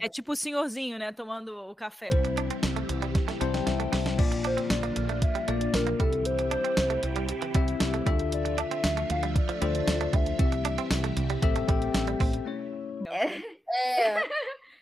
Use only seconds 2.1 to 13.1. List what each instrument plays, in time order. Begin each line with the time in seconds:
Already playing: string machine E4, soft synth lead C5
2.11 fretless electric bass C2, string machine C3 E3 G3 G4, tine electric piano G3 C4 E4 C5, kick, closed hi-hat
2.25 muted clean electric guitar stroke, closed hi-hat
2.37 clean electric guitar D4, closed hi-hat
2.50 clean electric guitar C4, closed hi-hat
2.63 fretless electric bass C2, snare, closed hi-hat, tambourine
2.76 clean electric guitar A3, closed hi-hat
2.89 fretless electric bass C2, muted clean electric guitar stroke, closed hi-hat
3.02 clean electric guitar G3, closed hi-hat
3.15 muted clean electric guitar stroke, kick, snare, closed hi-hat
3.28 clean electric guitar A3, snare, closed hi-hat
3.40 fretless electric bass C2, tine electric piano G3 C4 E4 C5 A5, clean electric guitar G3, closed hi-hat
3.54 tine electric piano G5, snare, closed hi-hat
3.67 fretless electric bass C2, tine electric piano E5, muted clean electric guitar stroke, snare, closed hi-hat
3.80 clean electric guitar A3, closed hi-hat
3.92 fretless electric bass C2, clean electric guitar G3, snare, open hi-hat
4.06 snare, closed hi-hat
4.18 fretless electric bass A#1, string machine A#2 D3 F3 D4 F4, tine electric piano A#3 D4 F4 D5, kick, crash
4.32 muted clean electric guitar stroke, closed hi-hat
4.44 clean electric guitar D4, soft synth lead C5, closed hi-hat
4.57 clean electric guitar C4, closed hi-hat
4.70 fretless electric bass A#1, soft synth lead D5, snare, closed hi-hat, tambourine
4.83 clean electric guitar A#3, closed hi-hat
4.96 fretless electric bass A#1, muted clean electric guitar stroke, closed hi-hat
5.09 clean electric guitar A3, closed hi-hat
5.22 soft synth lead E5, muted clean electric guitar stroke, kick, closed hi-hat
5.35 clean electric guitar G3, closed hi-hat
5.47 fretless electric bass A#1, clean electric guitar A3, tine electric piano A#3 D4 F4 D5, soft synth lead D5, closed hi-hat
5.61 closed hi-hat
5.74 fretless electric bass A#1, soft synth lead A#4, muted clean electric guitar stroke, snare, closed hi-hat, tambourine
5.87 clean electric guitar A#3, closed hi-hat
5.99 fretless electric bass C2, string machine C3 E3 G3 E4 G4, clean electric guitar G3, tine electric piano C4 E4 G4 E5, soft synth lead A4, kick, closed hi-hat
6.13 closed hi-hat
6.25 soft synth lead C5, closed hi-hat
6.39 muted clean electric guitar stroke, closed hi-hat
6.51 clean electric guitar D4, soft synth lead C5, closed hi-hat
6.64 clean electric guitar C4, closed hi-hat
6.77 fretless electric bass C2, snare, closed hi-hat, tambourine
6.90 clean electric guitar A3, closed hi-hat
7.03 fretless electric bass C2, muted clean electric guitar stroke, closed hi-hat
7.16 clean electric guitar G3, closed hi-hat
7.29 muted clean electric guitar stroke, closed hi-hat
7.42 clean electric guitar E3, closed hi-hat
7.54 fretless electric bass C2, clean electric guitar G3, tine electric piano C4 E4 G4 E5, kick, closed hi-hat
7.68 closed hi-hat
7.80 fretless electric bass C2, muted clean electric guitar stroke, snare, closed hi-hat, tambourine
7.94 clean electric guitar A3, closed hi-hat
8.06 fretless electric bass D2, string machine D3 F3 A3 F4 E5, clean electric guitar G3, tine electric piano D4 F4 A4 E5, kick, closed hi-hat
8.19 closed hi-hat
8.32 soft synth lead D5, closed hi-hat
8.45 muted clean electric guitar stroke, closed hi-hat
8.58 clean electric guitar D4, soft synth lead E5, closed hi-hat
8.71 clean electric guitar C4, closed hi-hat
8.84 fretless electric bass D2, snare, closed hi-hat, tambourine
8.97 clean electric guitar A3, closed hi-hat
9.10 fretless electric bass D2, soft synth lead F5, muted clean electric guitar stroke, closed hi-hat
9.23 clean electric guitar G3, closed hi-hat
9.36 soft synth lead D5, muted clean electric guitar stroke, kick, closed hi-hat
9.49 clean electric guitar F3, closed hi-hat
9.61 fretless electric bass D2, clean electric guitar G3, tine electric piano D4 F4 A4 C5, closed hi-hat
9.75 closed hi-hat
9.87 fretless electric bass D2, muted clean electric guitar stroke, snare, closed hi-hat, tambourine
10.01 clean electric guitar A3, closed hi-hat
10.13 fretless electric bass D2, clean electric guitar G3, soft synth lead E5, kick, closed hi-hat
10.26 closed hi-hat
10.39 fretless electric bass C2, string machine C3 E3 G3 G4, tine electric piano C4 E4 G4 E5, kick, closed hi-hat
10.52 muted clean electric guitar stroke, closed hi-hat
10.65 clean electric guitar D4, closed hi-hat
10.78 clean electric guitar C4, closed hi-hat
10.91 fretless electric bass C2, snare, closed hi-hat, tambourine
11.04 clean electric guitar A3, closed hi-hat
11.17 fretless electric bass C2, muted clean electric guitar stroke, closed hi-hat
11.30 clean electric guitar G3, closed hi-hat
11.42 fretless electric bass A1, string machine A3, tine electric piano C4 G4 A4 E5, muted clean electric guitar stroke, kick, closed hi-hat
11.56 clean electric guitar A3, closed hi-hat
11.68 fretless electric bass A1, clean electric guitar G3, tine electric piano C4 G4 A4 G5, kick, closed hi-hat
11.82 closed hi-hat
11.94 fretless electric bass A1, muted clean electric guitar stroke, snare, closed hi-hat, tambourine
12.07 clean electric guitar G3, closed hi-hat
12.20 fretless electric bass A1, clean electric guitar C4, kick, open hi-hat
12.33 closed hi-hat
12.45 tine electric piano A3 C#4 E4 C#5
13.00 soft synth lead G3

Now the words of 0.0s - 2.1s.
É tipo o senhorzinho, né? Tomando o café.